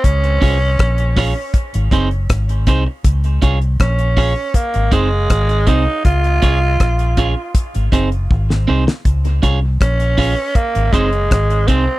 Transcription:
<<
  \new Staff \with { instrumentName = "Clean electric guitar" } { \time 4/4 \key des \major \tempo 4 = 80 r8 <des' f' aes' des''>8 r8 <des' f' aes' des''>8 r8 <c' ees' aes' c''>8 r8 <c' ees' aes' c''>8 | r8 <des' f' aes' des''>8 r8 <des' f' aes' des''>8 r8 <c' ees' aes' c''>8 r8 <c' ees' aes' c''>8 | r8 <des' f' aes' des''>8 r8 <des' f' aes' des''>8 r8 <c' ees' aes' c''>8 r8 <c' ees' aes' c''>8 | r8 <des' f' aes' des''>8 r8 <des' f' aes' des''>8 r8 <c' ees' aes' c''>8 r8 <c' ees' aes' c''>8 | }
  \new Staff \with { instrumentName = "Tenor saxophone" } { \time 4/4 \key des \major des'2 r2 | r4 des'4 bes8 aes4 ees'8 | f'2 r2 | r4 des'4 bes8 aes4 c'8 | }
  \new Staff \with { instrumentName = "Fingered electric bass" } { \clef bass \time 4/4 \key des \major des,8 c,8 bes,,8. r8 aes,,16 ges,,8 aes,,8 c,16 r16 | des,8 c,8 bes,,8. r8 aes,,16 ges,,8 aes,,8 c,16 r16 | des,8 c,8 bes,,8. r8 aes,,16 ges,,8 aes,,8 c,16 r16 | des,8 c,8 bes,,8. r8 aes,,16 r8 aes,,8 c,16 r16 | }
  \new DrumStaff \with { instrumentName = "Drums" } \drummode { \time 4/4 <hh bd>16 hh16 <hho bd>8 <hh bd ss>16 hh16 <hho bd ss>8 <hh bd>16 hh16 <hh bd>16 hh16 <hh bd ss>16 hh16 <hh bd>8 | <hh bd>16 hh16 <hh bd>16 hh16 <hh bd ss>16 hh16 <hho bd>8 <hh bd>16 hh16 <hh bd>8 <hh bd ss>16 hh16 <hh bd>8 | <hh bd>16 hh16 <hh bd>8 <hh bd ss>16 hh16 <hh bd>8 <hh bd>16 hh16 <hh bd>16 hh16 bd16 sn8 sn16 | <hh bd>16 hh16 <hh bd>8 <hh bd ss>16 hh16 <hho bd>8 <hh bd>16 hh16 <hh bd>16 hh16 <hh bd ss>16 hh16 <hh bd>8 | }
>>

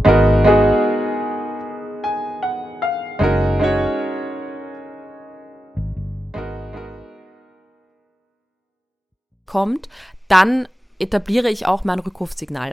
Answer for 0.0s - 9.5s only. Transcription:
<<
  \new Staff \with { instrumentName = "Grand piano" } { \time 4/4 \key gis \dorian \tempo 4 = 76 <gis b dis' fis' ais'>8 <gis b dis' fis' gis'>4. r8 gis''8 fis''8 eis''8 | <gis cis' dis' fis' ais'>8 <gis cis' dis' fis' cis''>4. r2 | <gis b dis' fis' ais'>8 <gis b dis' fis' ais'>4. r2 | }
  \new Staff \with { instrumentName = "Fingered electric bass" } { \clef bass \time 4/4 \key gis \dorian gis,,4 r2. | fis,,4 r2 r16 gis,,16 g,,8 | gis,,4 r2 r8. ais,,16 | }
>>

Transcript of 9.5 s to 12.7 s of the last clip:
kommt, dann etabliere ich auch mein Rückrufsignal.